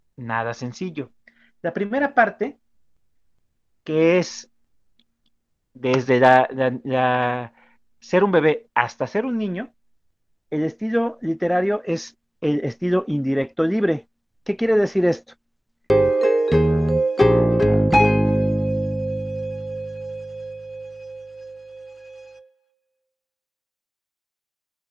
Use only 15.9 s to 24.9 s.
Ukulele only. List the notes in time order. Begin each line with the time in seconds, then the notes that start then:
Already playing: D#4 G4 G#4 C5
16.23 D#4 G#4 C5
16.52 D#4 G#4 C5
17.19 D#4 G4 G#4 C5
17.59 D#4 G#4 C5
17.93 D#4
17.99 G#4
18.04 C5